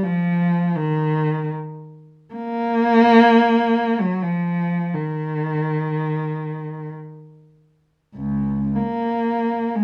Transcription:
cello
0.03 F3
0.77 D#3
2.34 A#3
4.00 F#3
4.22 F3
4.94 D#3
8.17 C#2
8.75 A#3
9.75 G#3

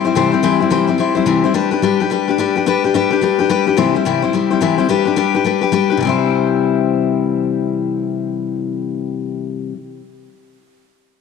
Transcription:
steel-string acoustic guitar
0.05 G3 C4 E4 C5
0.15 C3 E3 G3 C4 E4 C5
0.32 G3 C4 E4 C5
0.43 C3 E3 G3 C4 E4 C5
0.60 G3 C4 E4 C5
0.70 C3 E3 G3 C4 E4 C5
0.87 G3 C4 E4 C5
0.98 G3 C4 E4 C5
1.15 G3 C4 E4 C5
1.26 C3 E3 G3 C4 E4 C5
1.44 G3 C4 E4 C5
1.54 G3 D4 G4 B4
1.71 D4 G4 B4
1.82 G3 D4 G4 B4
2.00 D4 G4 B4
2.10 G3 D4 G4 B4
2.28 D4 G4 B4
2.38 G3 D4 G4 B4
2.56 D4 G4 B4
2.66 G3 D4 G4 B4
2.84 D4 G4 B4
2.94 G3 D4 G4 B4
3.10 D4 G4 B4
3.21 G3 D4 G4 B4
3.39 D4 G4 B4
3.50 G3 D4 G4 B4
3.66 D4 G4 B4
3.77 C3 E3 G3 C4 E4 C5
3.95 G3 C4 E4 C5
4.05 C3 E3 G3 C4 E4 C5
4.22 G3 C4 E4 C5
4.33 G3 C4 E4 C5
4.51 G3 C4 E4 C5
4.61 C3 E3 G3 C4 E4 C5
4.78 G3 C4 E4 C5
4.89 G3 D4 G4 B4
5.05 D4 G4 B4
5.16 G3 D4 G4 B4
5.35 D4 G4 B4
5.44 G3 D4 G4 B4
5.61 D4 G4 B4
5.72 G3 D4 G4 B4
5.90 D4 G4 B4
5.97 C3 E3
6.02 G3 C4
6.07 E4 C5

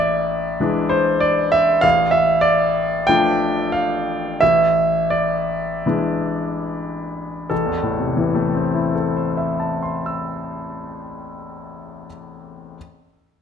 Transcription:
grand piano
Already playing: A1 D5 E5
0.60 E3 G#3 D4
0.89 C5
1.20 D5
1.52 E5
1.81 A1 F5
2.11 E5
2.41 D5
3.07 F3 A3 D4 G5
3.72 F5
4.41 A1 E5
5.10 D5
5.86 E3 G#3 D4
7.50 A1 A4
7.66 E2
7.82 A2
8.00 C3
8.17 E3
8.35 A3
8.54 C4
8.74 E4
8.95 A4
9.17 C5
9.37 E5
9.60 A5
9.83 C6
10.06 E6

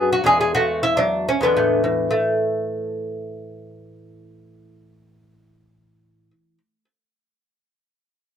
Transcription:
lute
Already playing: F#2 F#3 D4 G#4
0.13 F#4
0.24 E2 G#3 D4 G#4
0.41 G#4
0.55 A3 F#4
0.83 E4
0.97 F#3 D4
1.29 C#4
1.41 E2 D3 G#3 B3 D4
1.57 A2
1.84 E3
2.11 A3

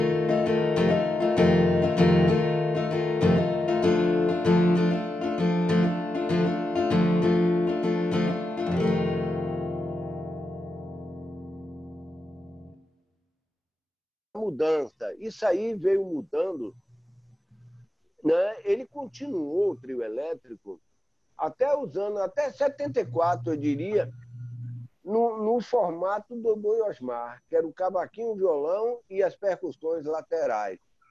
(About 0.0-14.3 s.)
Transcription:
steel-string acoustic guitar
Already playing: D#3 A3 D#4 F4
0.29 D#3 A3 D#4 F4
0.46 D#3 A3 D#4 F4
0.76 F2 C3 D#3 A3 D#4 F4
0.88 D#3 A3 D#4 F4
1.20 D#3 A3 D#4 F4
1.37 F2 C3 D#3 A3 D#4 F4
1.82 D#3 A3 D#4 F4
1.97 F2 C3 D#3 A3 D#4 F4
2.28 D#3 A3 D#4 F4
2.75 D#3 A3 D#4 F4
2.91 D#3 A3 D#4 F4
3.21 F2 C3 D#3 A3 D#4 F4
3.36 D#3 A3 D#4 F4
3.68 D#3 A3 D#4 F4
3.82 D3 F3 A3 D4 F4
4.29 A3 D4 F4
4.45 D3 F3 A3 D4 F4
4.75 F3 A3 D4 F4
4.91 A3 D4 F4
5.21 A3 D4 F4
5.38 F3 A3 D4 F4
5.69 D3 F3 A3 D4 F4
5.83 A3 D4 F4
6.15 A3 D4 F4
6.29 D3 F3 A3 D4 F4
6.44 A3 D4 F4
6.75 A3 D4 F4
6.90 D3 F3 A3 D4 F4
7.22 F3 A3 D4 F4
7.67 A3 D4 F4
7.83 F3 A3 D4 F4
8.11 D3 F3 A3 D4 F4
8.27 A3 D4 F4
8.57 A3 D4 F4
8.66 F2
8.71 C3
8.77 D#3 A3
8.83 D#4 F4

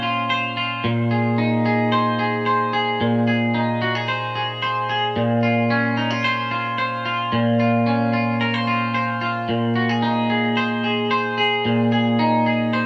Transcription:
clean electric guitar
Already playing: A#2 C#4 C5
0.03 F4
0.30 C5
0.57 F4
0.84 A#2
1.11 G#4
1.38 D#4
1.66 G#4
1.92 C5
2.19 G#4
2.46 C5
2.73 G#4
3.01 A#2
3.27 G#4
3.54 D#4
3.82 F#4
3.95 G#4
4.08 C5
4.35 G#4
4.62 C5
4.89 G#4
5.16 A#2
5.43 F4
5.70 C#4
5.97 D#4
6.10 F4
6.24 C5
6.51 F4
6.78 C5
7.05 F4
7.32 A#2
7.60 F4
7.87 C#4
8.13 F4
8.41 A#4
8.54 C5
8.67 F4
8.94 C5
9.21 F4
9.49 A#2
9.76 F#4
9.89 G#4
10.02 D#4
10.30 G#4
10.57 C5
10.84 G#4
11.11 C5
11.38 G#4
11.65 A#2
11.92 G#4
12.19 D#4
12.46 G#4
12.73 C5

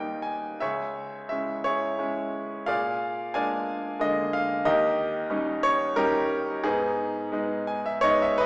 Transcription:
grand piano
Already playing: D#2 G3 A#3 D#4 A#4 D#5 G5
0.22 G#5
0.60 C#2 G#4 C#5 E5
1.29 G#3 C#4 E4 E5
1.64 E4 G#4 C#5
1.99 G#3 C#4 E4
2.66 A#2 G#4 D5 F5
3.34 G#3 A#3 D4 D5 F5 G#5
3.99 D3 G#3 A#3 D#5
4.33 F5
4.65 D#2 G4 A#4 D#5
5.30 G3 C#4 D#4
5.63 C#5
5.96 G3 C#4 D#4 G4 A#4
6.64 G#2 B3 D#4 G#4
7.32 G#3 B3 D#4
7.67 G#5
7.86 E5
8.01 G#3 B3 D#4 C#5 D#5
8.22 E5
8.38 B4 D#5

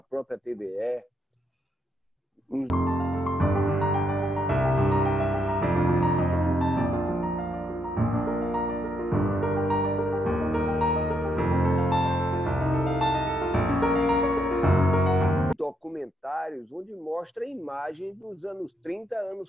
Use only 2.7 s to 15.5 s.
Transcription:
grand piano
Already playing: F1 F2 C3 A4 F5
2.73 C6
2.87 A5
3.00 F5
3.14 A4
3.26 C6
3.40 G1 G2 D5
3.55 D4 G4
3.68 D3
3.81 A#5
3.94 G5
4.09 D5
4.22 G4
4.36 A#5
4.49 C2 E5
4.65 G4
4.78 G2
4.91 A#5
5.05 G5
5.20 E5
5.34 G4
5.48 A#5
5.61 F1 F2 D5
5.75 D4 F4
5.89 F3
6.03 A#5
6.18 F2 D#5
6.33 D#4 F4
6.47 C3
6.61 A5
6.76 A#1 A#2 D5
6.93 D4 F4
7.08 F3
7.23 A#5
7.38 F5
7.53 D5
7.70 F4
7.84 A#5
7.97 A#1 A#2
8.13 D4
8.27 A#4
8.41 F5
8.54 A#5
8.69 D5
8.84 A#4
8.99 F4
9.12 G1 G2
9.28 D4
9.42 A#4
9.56 G5
9.70 A#5
9.84 D5
9.98 A#4
10.12 G4
10.25 D#1 D#2
10.41 D#4
10.54 A#4
10.68 G5
10.81 A#5
10.96 D#5
11.10 A#4
11.24 G4
11.37 F1 F2
11.51 C4
11.65 A4
11.78 F5
11.92 A5
12.06 C5
12.19 A4
12.33 F4
12.46 C2
12.60 D#4
12.74 A4
12.86 F5
13.01 A5
13.14 D#5
13.27 A4
13.42 F4
13.54 A#1
13.69 C#4
13.82 A#4
13.95 F5
14.09 A#5
14.23 C#5
14.37 A#4
14.51 F4
14.63 F#1 F#2
14.79 C#4
14.93 A#4
15.06 F#5
15.21 D#2
15.35 C4

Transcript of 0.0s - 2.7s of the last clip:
a própria TVE, uns